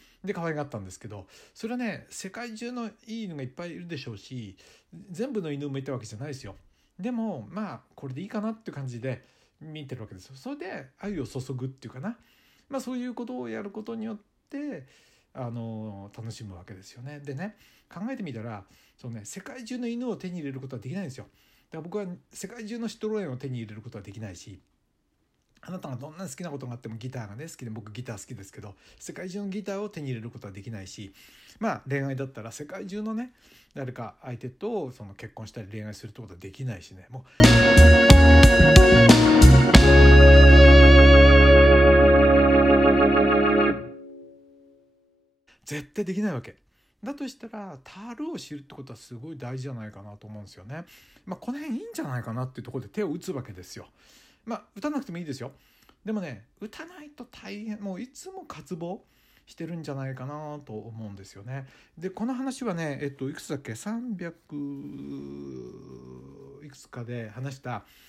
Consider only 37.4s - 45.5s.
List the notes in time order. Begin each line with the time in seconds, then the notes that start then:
Already playing: A#1 A#3 C#4 F4 F#4
37.44 C#5, snare, closed hi-hat
37.76 D#2, closed hi-hat
38.09 D#2 C#4 C#5, kick, closed hi-hat
38.43 kick, closed hi-hat
38.59 D#3
38.76 F#4, kick, closed hi-hat
38.92 A#1
39.08 D#4, snare, closed hi-hat
39.41 C2, closed hi-hat
39.74 C#2 G#3 C#4 D#4 F4 C#5, kick, snare
39.79 F4 G#4
39.87 C#5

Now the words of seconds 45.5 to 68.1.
絶対できないわけ。だとしたら、樽を知るってことはすごい大事じゃないかなと思うんですよね。まあ、この辺いいんじゃないかなっていうところで手を打つわけですよ。まあ、打たなくてもいいですよ。でもね、打たないと大変、もういつも渇望してるんじゃないかなと思うんですよね。で、この話はね、えっと、いくつだっけ ?300 いくつかで話した、